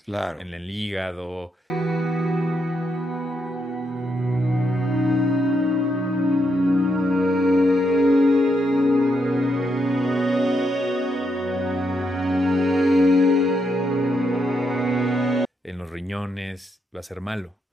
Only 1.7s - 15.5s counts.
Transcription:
Already playing: ambient pad E3 B3 F#4 G4
3.51 cello section B2, ambient pad B2
3.86 ambient pad F#3
4.00 ambient pad D#4
4.28 ambient pad C#4
6.01 cello section F#2
6.45 ambient pad A#4
6.92 ambient pad G#4
8.51 cello section B2, ambient pad B3
8.83 ambient pad F#4
9.54 ambient pad C#5
9.63 ambient pad D#5
10.99 cello section F#2, ambient pad F#3
11.46 ambient pad C#4
11.82 ambient pad G#4
12.14 ambient pad A#4
13.51 cello section B2, ambient pad B3
13.92 ambient pad F#4
14.25 ambient pad C#5
14.62 ambient pad D#5

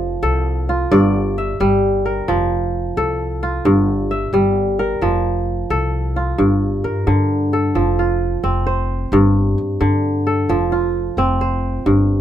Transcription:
Already playing: upright bass F1, kora F3
0.23 upright bass C2, kora A4
0.69 kora F4
0.91 upright bass G1, kora G2 D5
1.38 kora E5
1.60 upright bass G1, kora G3
2.06 kora A#4
2.28 upright bass F1, kora F3
2.97 upright bass C2, kora A4
3.43 kora F4
3.65 upright bass G1, kora G2
4.11 kora E5
4.33 upright bass G1, kora G3
4.79 kora A#4
5.01 upright bass F1, kora F3
5.70 upright bass C2, kora A4
6.16 kora F4
6.38 upright bass G1, kora G2
6.84 upright bass G2, kora A#4
7.07 upright bass G2, kora D3
7.53 kora A4
7.75 upright bass F1, kora F3
7.99 kora F4
8.43 upright bass F1, kora C4
8.67 kora C5
9.12 upright bass G1, kora G2
9.58 upright bass G2
9.81 upright bass G2, kora D3
10.27 kora A4
10.49 upright bass F1, kora F3
10.72 kora F4
11.17 upright bass F1, kora C4
11.41 kora C5
11.86 upright bass G1, kora G2

